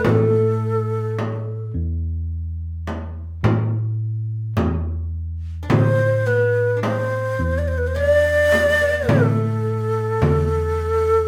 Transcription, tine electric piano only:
\new Staff \with { instrumentName = "Tine electric piano" } { \clef bass \time 10/8 \tempo 4 = 53 a,4. e,4. a,4 e,4 | a,4. e,4. a,4 e,4 | }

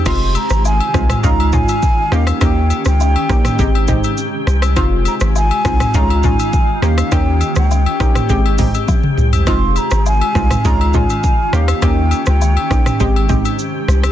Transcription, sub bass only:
\new Staff \with { instrumentName = "Sub bass" } { \clef bass \time 4/4 \key aes \major \tempo 4 = 102 f,,8. aes,,8. c,8 des,4 r8 ees,8 | ees,8. des,8. bes,,8 aes,,4 r8 c,8 | f,,8. aes,,8. c,8 des,4 r8 ees,8 | ees,8. des,8. bes,,8 aes,,4 r8 c,8 |
f,,8. aes,,8. c,8 des,4 r8 ees,8 | ees,8. des,8. bes,,8 aes,,4 r8 c,8 | }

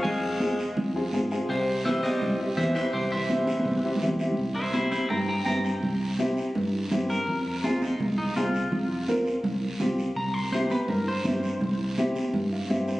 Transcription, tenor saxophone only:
\new Staff \with { instrumentName = "Tenor saxophone" } { \clef bass \time 4/4 \key c \phrygian \tempo 4 = 166 aes2 r2 | c4 e8 g4 r8 e8 e8 | c8 e2. r8 | r1 |
r1 | r1 | r1 | r1 |
r1 | }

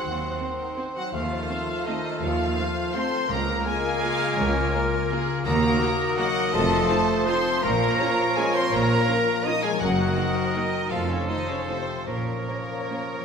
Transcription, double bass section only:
\new Staff \with { instrumentName = "Double bass section" } { \clef bass \time 3/4 \key bes \minor \tempo 4 = 163 ees,4 r2 | ees,4 r2 | ees,4 r2 | des,4 r2 |
des,4 r2 | ees,4 r2 | f,,4 r2 | bes,,4 r2 |
bes,,4 r2 | ges,,4 r2 | f,,4 r2 | bes,,4 r2 | }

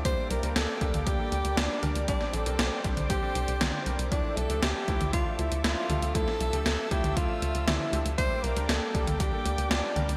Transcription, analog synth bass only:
\new Staff \with { instrumentName = "Analog synth bass" } { \clef bass \time 4/4 \key d \minor \tempo 4 = 118 d,16 r16 c,16 d,16 d,16 r16 d,16 d,16 d,16 r16 d,16 d,16 d,16 r16 d,16 d,16 | c,16 r16 bes,,16 c,16 c,16 r16 c,16 c,16 c,16 r16 c,16 c,16 c,16 r16 c,16 c,16 | d,16 r16 c,16 d,16 d,16 r16 d,16 d,16 d,16 r16 d,16 d,16 d,16 r16 d,16 d,16 | d,16 r16 c,16 d,16 d,16 r16 d,16 d,16 d,16 r16 d,16 d,16 d,16 r16 d,16 d,16 |
d,16 r16 c,16 d,16 d,16 r16 d,16 d,16 d,16 r16 d,16 d,16 d,16 r16 d,16 d,16 | }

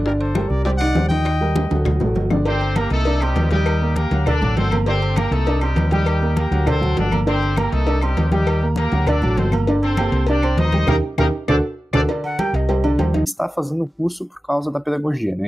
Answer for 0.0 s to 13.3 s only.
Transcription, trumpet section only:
\new Staff \with { instrumentName = "Trumpet section" } { \time 4/4 \key g \minor \tempo 4 = 199 <g' bes'>8 <a' c''>4 <bes' d''>8 <g' d''>8 <d'' fis''>4 <ees'' g''>8~ | <ees'' g''>2 r2 | r1 | r1 |
r1 | r1 | r1 | r1 |
r1 | r1 | r1 | }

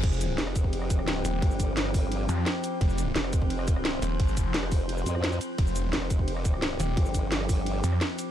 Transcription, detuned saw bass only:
\new Staff \with { instrumentName = "Detuned saw bass" } { \clef bass \time 4/4 \key c \phrygian \tempo 4 = 173 f,,4 r2 r8 ees,,8 | r2 r8 f,8 r4 | f,,4 r2 r8 ees,,8 | aes,,8 f,,8 r2. |
f,,4 r2 r8 ees,,8 | r2 r8 f,8 r4 | }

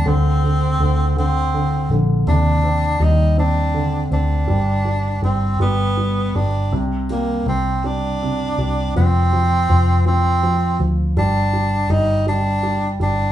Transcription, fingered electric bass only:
\new Staff \with { instrumentName = "Fingered electric bass" } { \clef bass \time 6/8 \key c \minor \tempo 4. = 54 d,4 d,4. bes,,8 | ees,4 ees,4. d,8 | g,,4 g,,8 g,,4 g,,8 | c,4 c,4. c,8 |
f,,4 f,,4. d,8 | g,,4 g,,4. g,,8 | }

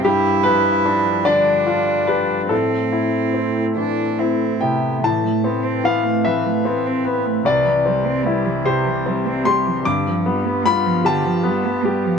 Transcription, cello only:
\new Staff \with { instrumentName = "Cello" } { \clef bass \time 6/8 \key a \minor \tempo 4. = 50 e'4. d'4. | c'4. d'8 c'8 b8 | e16 a16 b16 c'16 b16 a16 e16 a16 b16 c'16 b16 a16 | c16 e16 g16 c'16 g16 e16 c16 e16 g16 c'16 g16 e16 |
d16 f16 g16 b16 g16 f16 d16 f16 g16 b16 g16 f16 | }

